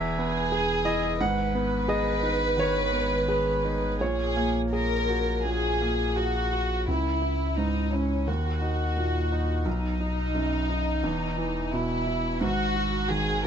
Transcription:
0.00 1.23 E1 medium
0.00 1.16 E2 medium
0.00 1.16 G#4 medium
0.00 0.82 E5 medium
0.18 0.72 B3 soft
0.52 1.07 G#4 soft
0.85 1.20 E4 medium
0.85 1.17 D#5 medium
1.19 4.03 G#1 medium
1.19 2.55 G#2 medium
1.19 3.96 B4 medium
1.19 1.85 F#5 medium
1.55 2.10 B3 soft
1.88 2.44 G#4 medium
1.88 2.54 D#5 medium
2.23 2.79 D#4 soft
2.57 3.14 D#3 soft
2.57 3.25 C#5 medium
2.93 3.50 B3 soft
3.28 3.86 G#4 soft
3.28 3.97 B4 medium
3.64 4.00 D#4 soft
4.01 6.87 A#1 medium
4.01 5.41 A#2 soft
4.01 4.62 G#4 medium
4.01 6.49 C#5 medium
4.37 4.94 A#3 soft
4.72 5.30 G#4 soft
4.72 5.41 A#4 medium
5.09 5.67 F#4 soft
5.45 6.84 A#2 soft
5.45 6.17 G#4 medium
5.81 6.38 A#3 soft
6.17 6.88 F#4 soft
6.17 6.74 G#4 soft
6.53 6.88 F#4 soft
6.88 8.24 C#2 soft
6.88 8.30 C#2 medium
6.88 7.54 E4 soft
7.22 7.79 E4 soft
7.58 8.14 G#2 soft
7.58 7.93 D#4 soft
7.93 8.29 C#4 soft
7.93 8.28 E4 soft
8.28 9.62 D#2 soft
8.28 9.68 D#2 soft
8.28 9.66 F#4 soft
8.61 9.17 D#4 soft
8.97 9.52 A#2 soft
9.32 9.66 D#4 soft
9.65 11.00 B1 soft
9.65 11.06 B1 medium
9.65 11.74 D#4 soft
10.01 10.56 D#4 soft
10.35 10.90 F#2 soft
10.70 11.04 D#4 soft
11.04 12.44 E1 soft
11.04 12.38 E2 soft
11.38 11.94 E3 soft
11.73 12.29 B2 soft
11.73 12.43 E4 soft
12.07 12.42 E4 soft
12.41 13.46 G#1 medium
12.41 13.46 G#2 medium
12.41 13.10 F#4 medium
12.76 13.31 F#4 soft
13.09 13.46 D#3 soft
13.09 13.45 G#4 medium

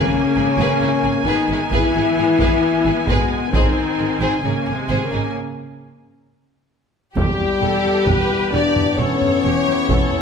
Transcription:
0.00 1.23 C#3 medium
0.00 1.23 A#3 medium
0.00 1.22 C#4 medium
0.00 0.11 G#4 medium
0.00 0.11 B4 medium
0.00 5.31 G#5 medium
0.36 0.44 G#1 soft
0.36 0.45 G#4 soft
0.57 0.65 G#1 medium
0.57 0.80 G#4 medium
0.57 0.80 B4 medium
0.81 0.89 G#1 soft
0.81 0.90 E4 medium
0.81 0.90 G#4 soft
1.04 1.12 G#1 soft
1.04 1.13 G#4 soft
1.25 1.34 G#1 medium
1.25 1.70 D#3 medium
1.25 1.69 B3 medium
1.25 1.71 D#4 medium
1.25 1.48 G#4 medium
1.25 1.48 B4 medium
1.49 1.57 G#1 soft
1.49 1.59 E4 soft
1.49 1.59 G#4 medium
1.70 1.80 G#1 medium
1.70 3.08 E3 medium
1.70 3.04 B3 medium
1.70 3.08 E4 medium
1.70 1.93 G#4 medium
1.70 1.93 B4 medium
1.70 taiko medium
1.95 2.03 G#1 soft
1.95 2.05 E4 soft
1.95 2.04 G#4 medium
2.18 2.26 G#1 soft
2.18 2.27 G#4 soft
2.39 2.48 G#1 medium
2.39 2.61 G#4 medium
2.39 2.61 B4 medium
2.39 taiko medium
2.85 2.93 G#1 soft
2.85 2.95 G#4 soft
3.07 3.16 G#1 medium
3.07 3.53 B2 medium
3.07 3.53 G#3 medium
3.07 3.53 B3 medium
3.07 3.29 G#4 medium
3.07 3.29 B4 medium
3.07 taiko medium
3.51 3.62 G#1 medium
3.51 4.42 D#3 medium
3.51 4.41 C4 medium
3.51 4.43 D#4 medium
3.51 3.75 G#4 medium
3.51 3.75 C5 medium
3.51 taiko medium
3.99 4.08 G#1 soft
3.99 4.07 G#4 soft
4.20 4.29 G#1 medium
4.20 4.42 G#4 medium
4.20 4.42 C5 medium
4.42 4.52 G#1 soft
4.42 4.73 C#3 medium
4.42 4.73 A#3 medium
4.42 4.72 C#4 medium
4.42 4.52 D#4 soft
4.42 4.52 G#4 soft
4.66 4.76 G#1 soft
4.66 4.74 G#4 soft
4.72 5.05 C3 medium
4.72 5.04 G#3 medium
4.72 5.03 C4 medium
4.88 4.98 G#1 medium
4.88 5.10 G#4 soft
4.88 5.10 C5 medium
5.03 5.34 C#3 medium
5.03 5.34 A#3 medium
5.03 5.35 C#4 medium
5.12 5.21 G#1 soft
5.12 5.21 D#4 soft
5.12 5.20 G#4 soft
7.16 7.24 E1 medium
7.16 7.25 E2 medium
7.16 10.21 E3 medium
7.16 8.49 G3 medium
7.16 10.21 B3 medium
7.16 8.49 G4 medium
7.16 7.59 G4 medium
7.16 taiko medium
7.39 7.47 E2 soft
7.62 7.70 E1 soft
7.62 7.70 E2 medium
7.62 8.07 A4 medium
7.85 7.93 E2 soft
8.07 8.16 E1 medium
8.07 8.16 E2 medium
8.07 8.53 B4 medium
8.07 taiko medium
8.30 8.38 E2 soft
8.52 8.62 E1 soft
8.52 8.60 E2 soft
8.52 8.98 D4 medium
8.52 8.98 G4 medium
8.52 8.99 D5 medium
8.76 8.84 E2 medium
8.76 taiko low-mid soft
8.98 9.07 E1 medium
8.98 9.06 E2 medium
8.98 10.21 C#4 medium
8.98 9.44 A4 medium
8.98 10.21 C#5 medium
9.21 9.29 E2 medium
9.21 taiko low-mid soft
9.43 9.52 E1 soft
9.43 9.53 E2 medium
9.43 9.89 G4 medium
9.67 9.75 E2 soft
9.89 9.98 E1 medium
9.89 9.98 E2 medium
9.89 10.21 A4 medium
9.89 taiko medium
10.13 10.21 E2 medium

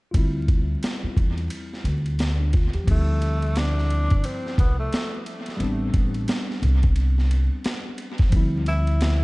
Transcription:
0.11 0.74 D2 medium
0.11 2.83 G3 medium
0.11 2.52 F4 medium
0.11 kick medium
0.11 ride medium
0.16 2.84 C4 medium
0.16 1.83 E4 medium
0.48 kick medium
0.48 ride medium
0.83 snare loud
0.83 hi-hat pedal soft
0.83 ride medium
1.03 muted upright bass stroke soft
1.17 1.46 E2 medium
1.17 kick medium
1.17 ride medium
1.38 ride soft
1.50 ride medium
1.73 snare soft
1.84 2.70 D2 medium
1.84 ride medium
2.06 ride soft
2.19 snare loud
2.19 hi-hat pedal soft
2.19 ride medium
2.40 2.52 D4 medium
2.53 2.73 F4 medium
2.53 kick loud
2.53 snare soft
2.53 ride medium
2.73 2.85 E2 medium
2.73 3.06 G4 medium
2.73 ride soft
2.84 4.06 D2 loud
2.84 5.54 F3 medium
2.84 5.55 G3 medium
2.84 kick medium
2.84 ride medium
2.88 3.59 A3 medium
2.88 5.57 C4 medium
2.88 5.58 E4 medium
2.88 crash medium
3.22 ride medium
3.42 ride soft
3.56 4.27 D4 medium
3.56 snare loud
3.56 hi-hat pedal soft
3.56 ride medium
3.78 snare soft
3.90 ride soft
4.10 4.22 G1 medium
4.10 kick medium
4.10 ride soft
4.24 4.58 C4 medium
4.24 ride medium
4.46 snare soft
4.58 4.88 C2 medium
4.58 4.78 B3 medium
4.58 kick medium
4.58 ride medium
4.79 5.23 A3 medium
4.93 snare loud
4.93 hi-hat pedal soft
4.93 ride medium
5.26 ride medium
5.46 snare soft
5.46 ride soft
5.57 5.90 A1 medium
5.57 8.27 G3 medium
5.57 8.28 B3 medium
5.57 ride medium
5.61 8.29 C4 medium
5.61 8.30 D4 medium
5.94 6.24 A1 medium
5.94 kick medium
5.94 ride medium
6.14 ride soft
6.28 snare loud
6.28 hi-hat pedal soft
6.28 ride medium
6.50 snare soft
6.62 7.47 C2 medium
6.62 ride medium
6.83 kick medium
6.83 ride soft
6.96 ride medium
7.18 snare soft
7.31 ride medium
7.64 snare loud
7.64 hi-hat pedal soft
7.64 ride medium
7.98 ride medium
8.18 kick medium
8.18 snare soft
8.18 ride soft
8.29 9.23 D2 medium
8.29 9.23 F3 medium
8.29 9.23 G3 medium
8.29 kick medium
8.29 ride medium
8.34 9.23 C4 medium
8.34 9.23 E4 medium
8.66 9.23 E4 loud
8.66 ride medium
8.87 ride soft
9.01 snare loud
9.01 hi-hat pedal soft
9.01 ride medium

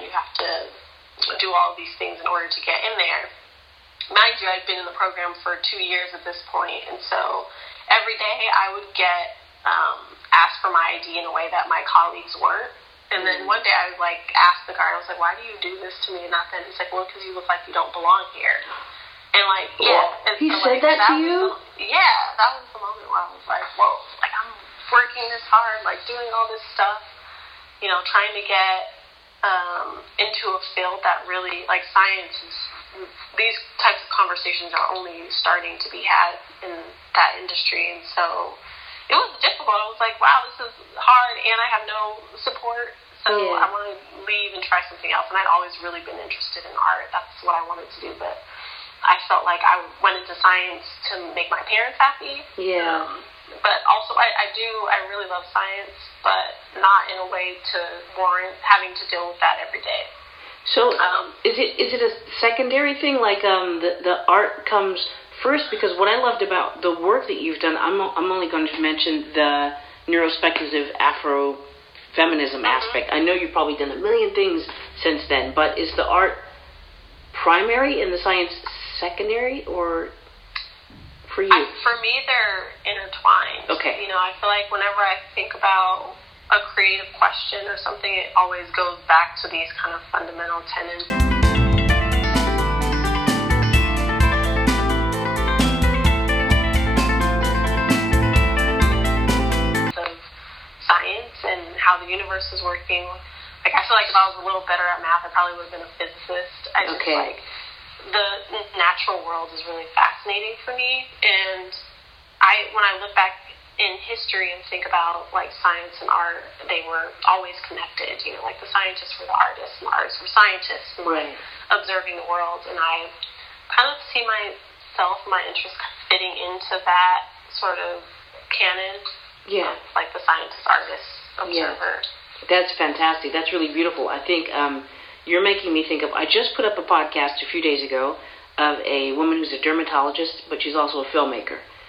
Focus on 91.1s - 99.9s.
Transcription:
91.10 91.43 E2 medium
91.10 91.86 E3 medium
91.10 94.21 G3 soft
91.10 91.87 C4 medium
91.10 91.31 C5 medium
91.20 91.38 A1 medium
91.20 kick medium
91.20 closed hi-hat medium
91.31 91.43 B4 medium
91.43 91.64 B1 medium
91.43 91.88 A2 medium
91.43 91.55 C5 medium
91.43 kick medium
91.43 snare medium
91.55 91.67 E5 medium
91.55 mid tom medium
91.66 91.88 A1 medium
91.66 91.78 C5 medium
91.73 floor tom medium
91.78 91.90 E5 medium
91.89 92.07 A1 medium
91.89 92.59 A2 medium
91.89 92.33 F4 medium
91.89 92.01 D5 medium
91.89 kick medium
91.89 closed hi-hat medium
92.01 92.13 E5 medium
92.12 93.17 A1 medium
92.12 92.24 B3 soft
92.12 92.25 F5 medium
92.12 kick medium
92.12 closed hi-hat soft
92.24 92.80 D4 soft
92.24 92.35 A4 medium
92.34 93.04 E4 medium
92.34 92.48 B4 medium
92.34 snare medium
92.34 closed hi-hat medium
92.47 92.59 G4 medium
92.58 94.21 D3 medium
92.58 92.81 B4 medium
92.58 closed hi-hat soft
92.81 92.92 B3 soft
92.81 92.93 A4 medium
92.81 snare soft
92.81 closed hi-hat medium
92.92 93.51 D4 soft
92.92 93.04 B4 medium
93.04 93.15 G4 medium
93.04 93.75 G4 medium
93.04 closed hi-hat medium
93.15 93.26 B4 medium
93.26 93.74 A2 medium
93.26 93.50 D5 medium
93.26 snare medium
93.26 closed hi-hat medium
93.50 93.69 A2 medium
93.50 93.63 B3 soft
93.50 93.62 A4 medium
93.50 kick medium
93.50 closed hi-hat medium
93.62 93.98 D4 soft
93.62 93.74 B4 medium
93.73 94.09 A1 medium
93.73 94.21 A2 medium
93.73 94.19 F4 soft
93.73 93.97 E5 medium
93.73 kick medium
93.73 closed hi-hat medium
93.97 94.20 D4 soft
93.97 94.09 D5 medium
93.97 snare soft
93.97 closed hi-hat medium
94.09 94.20 A4 medium
94.20 95.08 A1 medium
94.20 95.61 A2 medium
94.20 94.34 E4 medium
94.20 94.32 C5 medium
94.20 kick medium
94.20 closed hi-hat medium
94.32 94.67 G4 medium
94.32 94.44 D5 medium
94.43 95.13 C4 soft
94.43 94.56 E5 medium
94.43 closed hi-hat medium
94.56 94.67 A4 medium
94.67 95.37 G4 medium
94.67 94.79 B4 medium
94.67 snare medium
94.67 closed hi-hat medium
94.78 94.90 G4 medium
94.89 96.99 E3 medium
94.89 95.13 B4 medium
94.89 closed hi-hat soft
95.12 95.83 C4 soft
95.12 95.25 A4 medium
95.12 closed hi-hat medium
95.25 95.36 B4 medium
95.36 95.72 A1 medium
95.36 96.06 G4 medium
95.36 95.48 A4 medium
95.36 closed hi-hat soft
95.48 95.60 C5 medium
95.59 96.06 E2 medium
95.59 95.83 E5 medium
95.59 snare loud
95.59 closed hi-hat medium
95.82 96.00 A1 medium
95.82 96.28 C4 soft
95.82 95.94 B4 medium
95.82 kick medium
95.82 closed hi-hat medium
95.94 96.06 C5 medium
96.04 96.40 A1 medium
96.04 96.49 A2 medium
96.04 96.50 A4 medium
96.04 96.29 E5 medium
96.04 kick medium
96.04 closed hi-hat medium
96.28 96.74 C4 soft
96.28 96.41 D5 soft
96.28 closed hi-hat soft
96.40 96.52 A4 medium
96.49 96.69 A1 medium
96.49 97.87 A2 medium
96.49 96.96 E4 medium
96.49 96.63 D5 medium
96.49 kick medium
96.49 closed hi-hat medium
96.64 96.76 E5 medium
96.73 97.79 A1 medium
96.73 97.41 C4 soft
96.73 96.87 F5 medium
96.73 kick medium
96.73 snare soft
96.73 closed hi-hat medium
96.87 96.97 A4 medium
96.96 97.64 F4 medium
96.96 97.09 C5 medium
96.96 snare medium
96.96 closed hi-hat medium
97.09 97.20 A4 medium
97.20 98.79 F3 medium
97.20 97.42 C5 medium
97.20 snare soft
97.20 closed hi-hat medium
97.41 98.12 C4 soft
97.41 97.54 B4 medium
97.41 closed hi-hat medium
97.45 snare soft
97.55 97.66 C5 medium
97.64 98.34 E4 medium
97.64 97.77 A4 medium
97.64 closed hi-hat medium
97.77 97.90 C5 medium
97.88 98.34 A2 medium
97.88 98.13 E5 medium
97.88 snare medium
97.88 closed hi-hat medium
98.12 98.31 A2 medium
98.12 98.59 C4 medium
98.12 98.22 A4 medium
98.12 kick medium
98.12 closed hi-hat medium
98.22 98.35 B4 medium
98.33 98.71 A1 medium
98.33 98.80 A2 medium
98.33 98.82 E4 soft
98.33 98.56 E5 medium
98.33 kick medium
98.33 closed hi-hat medium
98.57 98.80 C4 soft
98.57 98.70 D5 medium
98.57 closed hi-hat soft
98.68 98.81 A4 medium
98.80 99.69 A1 medium
98.80 99.91 A2 medium
98.80 99.28 G4 medium
98.80 98.92 C5 medium
98.80 kick medium
98.80 closed hi-hat medium
98.92 99.04 D5 medium
99.04 99.74 C4 soft
99.04 99.17 E5 medium
99.04 closed hi-hat medium
99.17 99.27 A4 medium
99.28 99.91 G4 medium
99.28 99.39 B4 medium
99.28 snare medium
99.28 closed hi-hat medium
99.39 99.52 G4 medium
99.50 99.91 E3 medium
99.50 99.74 B4 medium
99.50 snare soft
99.50 closed hi-hat medium
99.75 99.91 C4 medium
99.75 99.87 A4 medium
99.75 closed hi-hat medium
99.87 99.91 B4 medium

